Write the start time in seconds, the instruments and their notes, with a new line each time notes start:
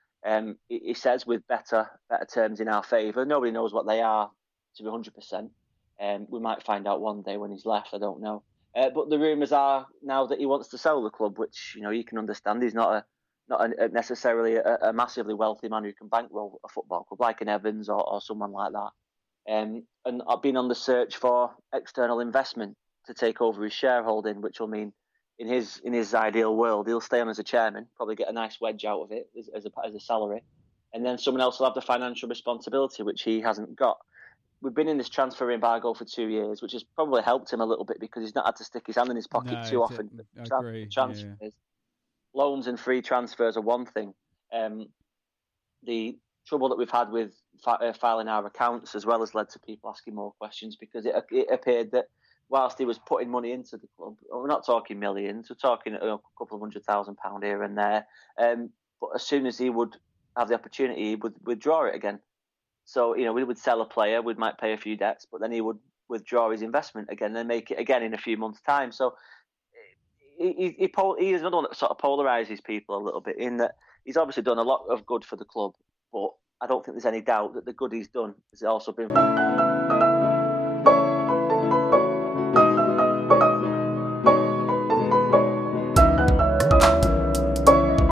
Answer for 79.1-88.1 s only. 79.14 grand piano C#3 A3 E5 E6, analog synth pad C#3 E3 A3 E4
79.18 grand piano E4
79.37 grand piano F#5 F#6
79.44 grand piano C#3 A3
79.49 grand piano B3
79.58 grand piano E5 E6
79.87 grand piano C#3 A3 D#6
79.91 grand piano E4 D#5
80.01 grand piano E5 E6
80.19 grand piano C#3 A3
80.24 grand piano E4
80.84 grand piano C#3 A3 C#5 C#6
80.89 grand piano E4
81.28 grand piano B4 B5
81.50 grand piano A4 A5
81.58 grand piano C#3 A3
81.63 grand piano E4
81.71 grand piano B4 B5
81.89 grand piano C#3 A3 C#5 C#6
81.94 grand piano F#4
82.33 grand piano C#3 A3
82.38 grand piano F#4
82.53 grand piano B2 G#3 D#5 D#6, analog synth pad B2 D#3 G#3 B3
82.58 grand piano D#4
82.77 grand piano E5 E6
82.86 grand piano B2 G#3
82.90 grand piano B3
82.98 grand piano D#5 D#6
83.28 grand piano B2 G#3 C#5 C#6
83.33 grand piano D#4
83.41 grand piano D#5 D#6
83.60 grand piano B2 G#3
83.65 grand piano D#4
84.23 grand piano B2 G#3 C#5 C#6
84.28 grand piano D#4
84.69 grand piano B4 B5
84.90 grand piano A4 A5
84.97 grand piano B2 G#3
85.02 grand piano B3
85.11 grand piano B4 B5
85.29 grand piano B2 G#3 C#6
85.33 grand piano D#4 C#5
85.72 grand piano B2 G#3
85.77 grand piano B3
85.94 808-style bass C#2, grand piano C#3 E3 E5 E6, analog synth pad C#3, kick, closed hi-hat
85.99 grand piano D#4
86.18 808-style bass C#2, soft synth lead B4, grand piano F#5 F#6
86.26 808-style bass C#2, grand piano C#3 E3, kick
86.31 grand piano D#4
86.39 808-style bass C#2, soft synth lead C#5, grand piano E5 E6
86.60 808-style bass E3, cross-stick, closed hi-hat
86.68 808-style bass C#2, grand piano C#3 E3 D#5 D#6, kick
86.73 grand piano E4
86.81 grand piano E5 E6, clap, closed hi-hat
86.92 808-style bass D#2
87.00 808-style bass B1, grand piano C#3 E3, kick, closed hi-hat
87.05 grand piano D#3
87.35 closed hi-hat
87.56 closed hi-hat
87.65 grand piano C#3 E3 C#5 C#6, closed hi-hat
87.70 grand piano E4
87.88 soft synth lead D#5
87.98 808-style bass C#2, kick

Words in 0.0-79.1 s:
Um, he, he says with better better terms in our favour. Nobody knows what they are to be 100%. Um, we might find out one day when he's left. I don't know. Uh, but the rumours are now that he wants to sell the club, which you know you can understand. He's not a not a, necessarily a, a massively wealthy man who can bankroll a football club like an Evans or, or someone like that. Um, and I've been on the search for external investment to take over his shareholding, which will mean in his in his ideal world he'll stay on as a chairman, probably get a nice wedge out of it as, as a as a salary, and then someone else will have the financial responsibility, which he hasn't got. We've been in this transfer embargo for two years, which has probably helped him a little bit because he's not had to stick his hand in his pocket No, too often. I Tra- agree, transfers. Loans and free transfers are one thing. Um, the trouble that we've had with uh, filing our accounts as well has led to people asking more questions because it, it appeared that whilst he was putting money into the club, we're not talking millions, we're talking a couple of hundred thousand pound here and there. Um, but as soon as he would have the opportunity, he would withdraw it again. So you know, we would sell a player, we might pay a few debts, but then he would withdraw his investment again and make it again in a few months' time. So he, he, he, he is another one that sort of polarizes people a little bit in that he's obviously done a lot of good for the club, but I don't think there's any doubt that the good he's done has also been